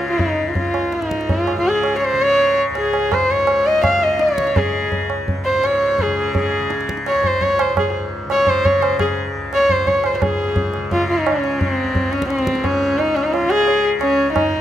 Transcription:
0.00 0.42 C#2 medium
0.00 1.00 G#2 medium
0.00 1.56 C#3 medium
0.10 0.21 F4 medium
0.19 0.50 D#4 medium
0.19 tabla tin medium
0.19 tabla ge medium
0.43 2.69 C#2 medium
0.48 0.57 F4 medium
0.55 0.95 F4 medium
0.55 tabla tin medium
0.55 tabla ge medium
0.74 tabla na medium
0.92 1.32 D#4 medium
0.92 tabla te medium
1.00 3.26 G#2 medium
1.00 tabla te medium
1.11 tabla ke medium
1.21 tabla te medium
1.29 1.57 F4 medium
1.29 tabla tin medium
1.29 tabla ge medium
1.47 tabla na medium
1.56 2.12 C#3 medium
1.56 1.69 F4 medium
1.65 1.97 G#4 medium
1.65 tabla tin medium
1.84 tabla na medium
1.98 2.06 C#5 medium
2.02 2.23 C5 medium
2.02 tabla tin medium
2.12 3.84 C#3 medium
2.22 2.57 C#5 loud
2.38 tabla tin medium
2.69 4.94 C#2 medium
2.75 3.14 G#4 medium
2.75 tabla na medium
2.94 tabla na medium
3.12 3.32 C5 medium
3.12 tabla na medium
3.12 tabla ge medium
3.26 5.50 G#2 medium
3.31 3.68 C#5 medium
3.47 tabla na medium
3.66 3.84 D#5 loud
3.84 4.38 C#3 soft
3.84 4.04 F5 medium
3.84 tabla na medium
3.84 tabla ge medium
4.03 4.23 D#5 medium
4.19 4.58 C#5 medium
4.19 tabla te medium
4.29 tabla te medium
4.38 6.05 C#3 medium
4.38 tabla ke medium
4.47 tabla te medium
4.56 5.10 G#4 medium
4.56 tabla tin medium
4.56 tabla ge medium
4.92 7.14 C#2 medium
4.92 tabla tin medium
4.92 tabla ge medium
5.10 tabla na medium
5.28 tabla tin medium
5.28 tabla ge medium
5.45 5.66 C5 medium
5.50 7.69 G#2 medium
5.64 6.03 C#5 medium
5.64 tabla na medium
5.98 6.36 G#4 medium
5.98 tabla tin medium
5.98 tabla ge medium
6.05 6.59 C#3 medium
6.35 6.85 G#4 medium
6.35 tabla tin medium
6.35 tabla ge medium
6.59 8.25 C#3 medium
6.70 tabla te medium
6.81 tabla te medium
6.89 tabla ke medium
6.97 tabla te medium
7.06 7.28 C#5 medium
7.06 tabla na medium
7.14 9.34 C#2 medium
7.24 7.44 C5 medium
7.24 tabla tin medium
7.24 tabla ge medium
7.41 7.62 C#5 medium
7.41 tabla tin medium
7.41 tabla ge medium
7.59 7.77 C5 medium
7.59 tabla na medium
7.70 9.87 G#2 medium
7.77 7.94 G#4 medium
7.77 tabla na medium
7.77 tabla ge medium
8.25 8.78 C#3 medium
8.30 8.50 C#5 medium
8.30 tabla na medium
8.47 8.67 C5 medium
8.47 tabla tin medium
8.47 tabla ge medium
8.65 8.84 C#5 medium
8.65 tabla tin medium
8.65 tabla ge medium
8.78 10.77 C#3 medium
8.82 8.99 C5 medium
8.82 tabla na medium
8.99 9.16 G#4 medium
8.99 tabla na medium
8.99 tabla ge medium
9.35 11.82 C#2 medium
9.53 9.73 C#5 loud
9.53 tabla na medium
9.69 9.89 C5 medium
9.69 tabla tin medium
9.69 tabla ge medium
9.87 10.23 G#2 medium
9.87 10.07 C#5 medium
9.87 tabla tin medium
9.87 tabla ge medium
10.04 10.16 C5 medium
10.04 tabla na medium
10.16 10.24 C5 medium
10.22 12.37 G#2 medium
10.22 10.75 G#4 medium
10.22 tabla tin loud
10.22 tabla ge medium
10.56 tabla tin medium
10.56 tabla ge medium
10.74 11.31 C#3 medium
10.74 tabla na medium
10.91 11.08 F4 medium
10.91 tabla tin medium
10.91 tabla ge medium
11.09 11.19 F4 medium
11.17 11.28 D#4 medium
11.27 11.62 C#4 medium
11.27 tabla na medium
11.31 12.92 C#3 medium
11.44 tabla na medium
11.61 12.13 C4 medium
11.61 tabla tin medium
11.61 tabla ge medium
11.83 13.97 C#2 medium
11.95 tabla tin medium
11.95 tabla ge medium
12.12 12.28 C#4 medium
12.12 tabla na medium
12.22 tabla ke medium
12.29 12.65 C4 medium
12.29 tabla te medium
12.37 14.50 G#2 medium
12.37 tabla te medium
12.47 tabla ke medium
12.55 tabla te medium
12.63 13.00 C#4 medium
12.63 tabla tin medium
12.63 tabla ge medium
12.92 13.43 C#3 medium
12.98 13.17 D#4 medium
12.98 tabla tin medium
13.15 13.25 C#4 medium
13.15 tabla na medium
13.24 13.34 D#4 medium
13.33 13.51 F4 medium
13.33 tabla tin medium
13.43 14.61 C#3 medium
13.50 13.84 G#4 loud
13.50 tabla na medium
13.68 tabla tin medium
13.98 14.61 C#2 medium
13.98 14.33 C#4 medium
13.98 tabla na medium
14.33 14.61 D#4 medium
14.33 tabla na medium
14.33 tabla ge medium
14.51 14.61 G#2 medium

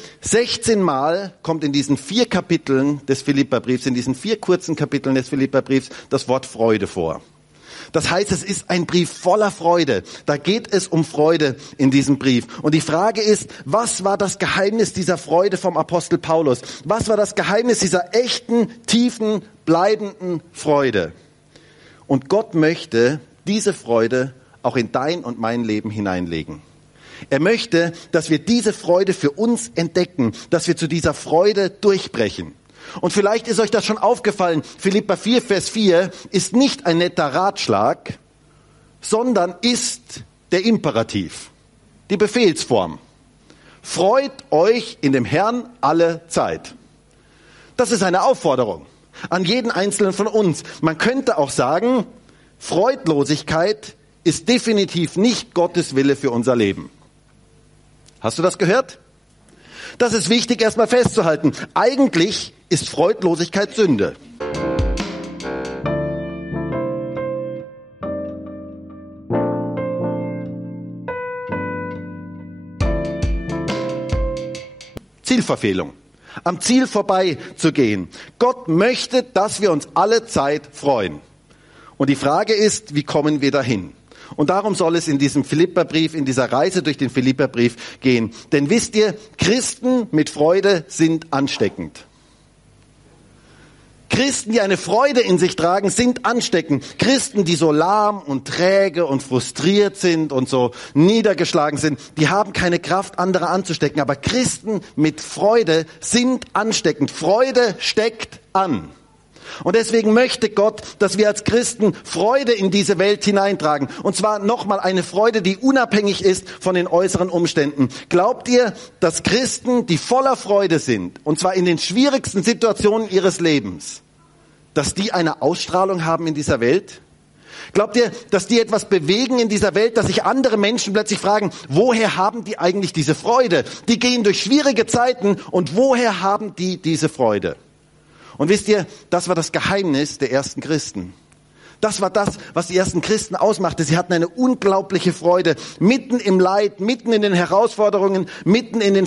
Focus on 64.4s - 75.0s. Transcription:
64.40 64.58 D2 loud
64.40 65.82 F3 medium
64.40 65.83 D4 medium
64.40 65.83 E4 medium
64.40 64.51 C5 medium
64.40 65.83 C5 medium
64.52 65.65 D2 medium
64.52 65.66 F3 medium
64.52 65.66 A3 medium
64.52 65.67 C4 medium
64.52 64.95 C5 medium
64.52 closed hi-hat medium
64.56 64.92 C2 medium
64.56 64.63 D4 medium
64.63 65.71 E4 medium
64.79 kick loud
64.79 closed hi-hat soft
64.97 snare loud
64.97 closed hi-hat medium
65.24 closed hi-hat soft
65.40 65.79 C2 medium
65.40 closed hi-hat medium
65.65 closed hi-hat soft
65.84 66.40 D2 medium
65.84 66.41 F3 medium
65.84 66.42 A3 medium
65.84 66.42 C4 medium
65.84 66.42 E4 loud
65.84 66.68 D5 loud
66.52 66.71 D2 medium
66.52 66.72 F3 medium
66.52 66.72 A3 medium
66.52 66.73 C4 medium
66.56 66.73 E4 medium
66.70 67.46 C3 medium
66.70 67.46 G3 medium
66.70 67.47 A#3 medium
66.70 67.47 D4 medium
66.70 67.11 C5 medium
66.75 67.48 E4 medium
67.17 67.55 C5 medium
68.01 69.14 F2 medium
68.01 69.14 G3 medium
68.01 69.15 A3 medium
68.01 69.15 C4 medium
68.01 68.24 D5 medium
68.06 69.16 D#4 medium
69.30 69.87 A#2 loud
69.30 69.88 F3 medium
69.30 69.89 A3 loud
69.30 69.89 C4 loud
69.35 69.90 D4 loud
69.77 70.40 C5 medium
69.99 71.06 A#2 medium
69.99 71.07 F3 medium
69.99 71.07 A3 medium
70.03 71.08 C4 medium
70.03 71.08 D4 medium
71.08 71.47 B4 medium
71.49 72.61 G2 medium
71.49 72.62 F3 medium
71.49 72.63 A3 medium
71.49 72.63 B3 medium
71.49 71.90 B4 medium
71.53 72.64 D4 medium
72.80 73.37 D2 loud
72.80 73.37 F3 medium
72.80 73.38 A3 medium
72.80 73.38 C4 medium
72.80 73.64 D5 loud
72.80 kick medium
72.80 closed hi-hat medium
72.86 73.39 E4 loud
73.05 closed hi-hat soft
73.22 kick medium
73.22 closed hi-hat medium
73.47 73.67 D2 medium
73.47 73.67 F3 medium
73.47 73.68 A3 medium
73.47 73.69 C4 medium
73.47 closed hi-hat soft
73.52 73.69 E4 medium
73.66 74.42 C3 medium
73.66 74.42 G3 medium
73.66 74.42 A#3 medium
73.66 74.43 D4 medium
73.66 74.07 C5 medium
73.66 snare medium
73.66 closed hi-hat medium
73.71 74.44 E4 medium
73.89 closed hi-hat soft
74.09 74.51 C5 medium
74.09 kick medium
74.09 closed hi-hat medium
74.37 closed hi-hat soft
74.55 closed hi-hat medium
74.81 closed hi-hat soft

